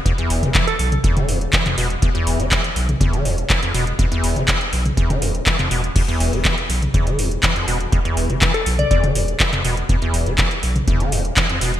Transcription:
<<
  \new Staff \with { instrumentName = "Synth pluck" } { \time 4/4 \key c \major \tempo 4 = 122 r4 r16 a'8 r2 r16 | r1 | r1 | r1 |
r4 r16 a'8 d''16 d''16 r4. r16 | r1 | }
  \new Staff \with { instrumentName = "Acid bass" } { \clef bass \time 4/4 \key c \major e,16 e,8 d16 e16 r8. e,16 d16 e,16 r16 e16 f,16 b,16 r16 | e,16 e,8 d16 e16 r8. e,16 d16 e,16 r16 e16 f,16 b,16 r16 | e,16 e,8 d16 e16 r8. e,16 d16 e,16 r16 e16 f,16 b,16 r16 | e,16 e,8 d16 e16 r8. e,16 d16 e,16 r16 e16 f,16 b,16 r16 |
e,16 e,8 d16 e16 r8. e,16 d16 e,16 r16 e16 f,16 b,16 r16 | e,16 e,8 d16 e16 r8. e,16 d16 e,16 r16 e16 f,16 b,16 r16 | }
  \new Staff \with { instrumentName = "Analog synth bass" } { \clef bass \time 4/4 \key c \major r8 e,,16 e,,16 r8 b,,16 r8 e,,16 e,,16 r8. e,,16 r16 | r8 e,,16 e,,16 r8 b,,16 r8 e,,16 e,,16 r8. e,,16 r16 | r8 e,,16 e,,16 r8 b,,16 r8 e,,16 e,,16 r8. e,,16 r16 | r8 e,,16 e,,16 r8 b,,16 r8 e,,16 e,,16 r8. e,,16 r16 |
r8 e,,16 e,,16 r8 b,,16 r8 e,,16 e,,16 r8. e,,16 r16 | r8 e,,16 e,,16 r8 b,,16 r8 e,,16 e,,16 r8. e,,16 r16 | }
  \new DrumStaff \with { instrumentName = "Drums" } \drummode { \time 4/4 <hh bd>16 hh16 hho16 <hh bd toml>16 <hc hh bd>16 hh16 hho16 <hh toml>16 <hh bd>16 <hh toml>16 hho16 hh16 <hc hh bd>16 <hc hh toml>16 hho16 hh16 | <hh bd>16 hh16 hho16 hh16 <hc hh bd>16 hh16 hho16 <hh toml>16 <hh bd toml>16 hh16 hho16 hh16 <hc hh bd>16 hh16 hho16 hh16 | <hh bd>16 hh16 hho16 <hh bd toml>16 <hc hh bd>16 hh16 hho16 <hh toml>16 <hh bd>16 <hh toml>16 hho16 hh16 <hc hh bd>16 <hc hh toml>16 hho16 hh16 | <cymc hh bd>16 hh16 hho16 hh16 <hc hh bd>16 hh16 hho16 <hh toml>16 <hh bd toml>16 hh16 hho16 hh16 <hc hh bd>16 hh16 hho16 hh16 |
<hh bd>16 hh16 hho16 <hh bd toml>16 <hc hh bd>16 hh16 hho16 <hh toml>16 <hh bd>16 <hh toml>16 hho16 hh16 <hc hh bd>16 <hc hh toml>16 hho16 hh16 | <hh bd>16 hh16 hho16 hh16 <hc hh bd>16 hh16 hho16 <hh toml>16 <hh bd toml>16 hh16 hho16 hh16 <hc hh bd>16 hh16 hho16 hh16 | }
>>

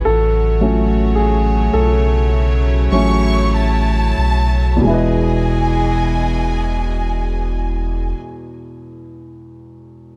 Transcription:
<<
  \new Staff \with { instrumentName = "Violin section" } { \time 4/4 \key e \major \tempo 4 = 45 r2 r8 cis'''8 a''4 | gis''1 | }
  \new Staff \with { instrumentName = "Upright piano" } { \time 4/4 \key e \major a'4 gis'8 a'4 r4. | r1 | }
  \new Staff \with { instrumentName = "Upright piano" } { \time 4/4 \key e \major r8 <fis a cis'>8 r4. <fis a cis'>8 r4 | <e, b, gis e' b' dis''>1 | }
  \new Staff \with { instrumentName = "String section" } { \time 4/4 \key e \major << { <cis fis a cis''>1 | <b, e gis gis' dis''>1 | } \\ { fis'2 e'2 | r1 | } >> }
  \new Staff \with { instrumentName = "Sub bass" } { \clef bass \time 4/4 \key e \major a,,4. b,,4 a,,4 b,,8 | e,,1 | }
>>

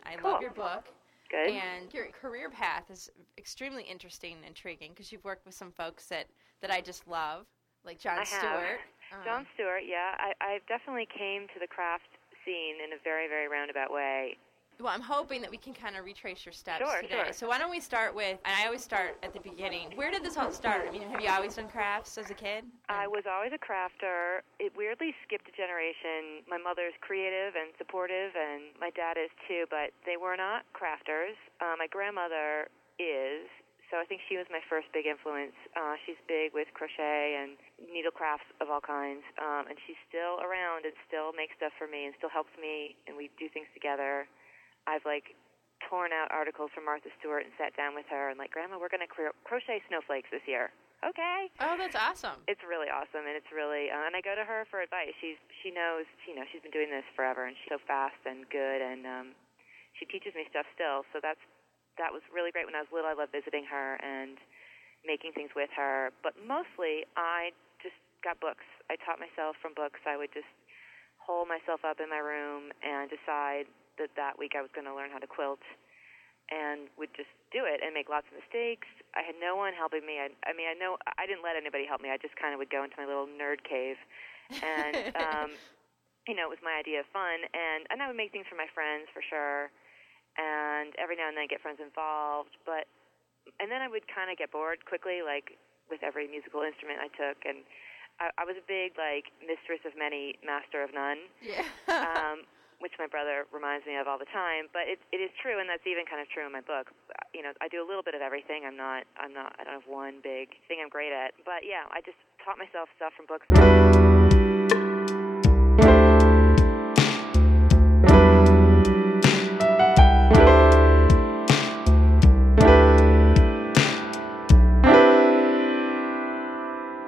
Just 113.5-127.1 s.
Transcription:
<<
  \new Staff \with { instrumentName = "Grand piano" } { \time 6/8 \key d \mixolydian \tempo 4. = 53 << { r2. | r2. | r2 e''16 fis''16 g''8 | r2. |
r2. | r2. | } \\ { <fis g d' e' fis' b'>2. | <a d' e' g' c''>2. | <fis g d' e' b'>2. | <a d' e' g' b' c''>2. |
<a d' e' g' b'>2. | <c' d' e' g' b'>2. | } >> }
  \new Staff \with { instrumentName = "Analog synth bass" } { \clef bass \time 6/8 \key d \mixolydian e,4 c,8 r4 c,8 | d,4 d,8 r8 d,8 d,8 | e,4 c,8 r4 c,8 | d,4 d,8 r8 d,8 c,8 |
d,4 b,,8 r4 b,,8 | r2. | }
  \new DrumStaff \with { instrumentName = "Drums" } \drummode { \time 6/8 <hh bd>8 hh8 <hh bd>8 <hh ss>8 hh8 <hh bd>8 | <hh bd>8 hh8 <hh bd>8 <hh sn>8 hh8 <hh bd>8 | <hh bd>8 hh8 hh8 <hh sn>8 hh8 <hh bd>8 | <hh bd>8 hh8 <hh bd>8 <hh sn>8 hh8 <hh bd>8 |
<hh bd>8 hh8 <hh bd>8 <hh sn>8 hh8 <hh bd>8 | r4. r4. | }
>>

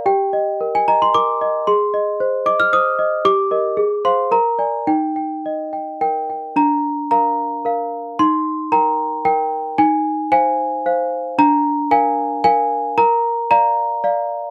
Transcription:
\new Staff \with { instrumentName = "Celesta" } { \time 3/4 \key ees \major \tempo 4 = 113 << { g''4~ g''16 aes''16 bes''16 c'''16 d'''4 | c'''4. d'''16 f'''16 ees'''4 | d'''4. c'''8 bes''4 | g''2 g''4 |
bes''4 bes''2 | c'''4 bes''4 g''4 | aes''4 aes''2 | bes''4 aes''4 aes''4 |
\key bes \major bes''4 bes''2 | } \\ { g'8 ees''8 bes'8 ees''8 bes'8 ees''8 | aes'8 ees''8 c''8 ees''8 c''8 ees''8 | g'8 <bes' ees''>8 aes'8 <c'' f''>8 bes'8 <d'' aes''>8 | ees'8 g''8 ees''8 g''8 bes'8 g''8 |
d'4 <bes' f''>4 <bes' f''>4 | ees'4 <bes' g''>4 bes'4 | ees'4 <c'' f''>4 <c'' f''>4 | d'4 <bes' f''>4 <bes' f''>4 |
bes'4 <d'' f''>4 <d'' f''>4 | } >> }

